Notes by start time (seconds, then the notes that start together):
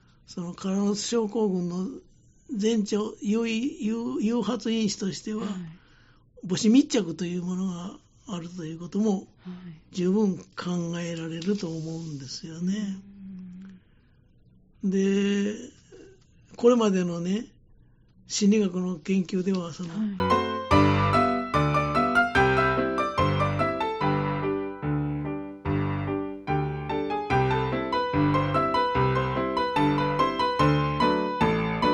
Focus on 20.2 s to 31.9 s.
Already playing: B4 B5
20.30 A3 C4 F#4 C5 C6
20.71 G1 G2 D5 B5 D6
21.13 G3 B3 F4 E5 E6
21.54 D2 D3 D5 D6
21.74 D5 D6
21.94 G3 B3 F4 E5 E6
22.15 F5 F6
22.35 C2 C3 G5 G6
22.57 E5 E6
22.77 G3 C4 E4
22.98 D5 D6
23.18 G1 G2 C5 C6
23.40 D5 D6
23.59 G3 C4 E4 E5 E6
23.80 A4 A5
24.01 G1 G2 B4 G5 B5
24.42 G3 D4 G4
24.82 D2 D3
25.24 G3 D4 G4
25.65 G1 G2
26.07 G3 D4 G4
26.47 D2 D3 G4 G5
26.89 G3 D4 G4 A4 A5
27.10 G#4 G#5
27.30 C2 C3 G4 G5
27.51 A4 A5
27.72 G3 C4 E4
27.92 B4 B5
28.13 G1 G2
28.34 C5 C6
28.54 G3 C4 E4 E5 E6
28.74 B4 B5
28.95 C2 C3
29.15 C5 C6
29.35 G3 C4 E4
29.57 B4 B5
29.76 G1 G2 A4 A5
29.98 B4 B5
30.19 G3 C4 E4 C5 C6
30.39 B4 B5
30.59 D2 D3 C5 C6
31.00 F#3 A3 D4 B4 B5
31.41 A1 A2 A4 A5
31.82 F#3 A3 D4 B4 B5